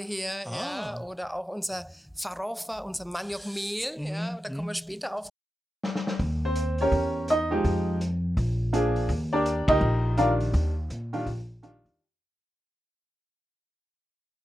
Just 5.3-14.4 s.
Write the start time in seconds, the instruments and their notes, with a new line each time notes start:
5.83 snare
5.95 snare
6.07 snare
6.19 upright bass D#2, kick, open hi-hat
6.45 upright piano C4 C5
6.56 closed hi-hat
6.78 upright piano C#4 G4 A#4 C#5, open hi-hat
6.92 upright bass E2, kick, open hi-hat
7.28 upright piano D#4 D#5, closed hi-hat
7.51 upright piano F3 G#3 D#4 G4
7.64 upright bass F2, kick, open hi-hat
8.01 closed hi-hat
8.37 upright bass A#1, kick, open hi-hat
8.73 upright piano F3 A#3 D4 G#4, closed hi-hat
8.96 open hi-hat
9.09 upright bass D#2, kick, open hi-hat
9.33 upright piano D4 G4 A#4 D5
9.46 closed hi-hat
9.68 upright bass D2, upright piano D#4 G4 A#4 D#5, kick, ride
9.81 upright bass A#1
10.18 upright piano D#3 G3 D4 F4 A#4 D5 F5, closed hi-hat
10.40 open hi-hat
10.53 upright bass D#2, kick, open hi-hat
10.90 upright bass A#2, closed hi-hat
11.13 upright piano D#3 G3 D4 F4, open hi-hat
11.26 upright bass A#1, kick, open hi-hat
11.63 upright piano D#3 G3 D4 F4, closed hi-hat
11.85 upright bass E2, open hi-hat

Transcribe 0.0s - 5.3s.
her, Ah. ja, oder auch unser Faroffa, unser Maniokmehl, Mhm, ja, und da kommen wir später auf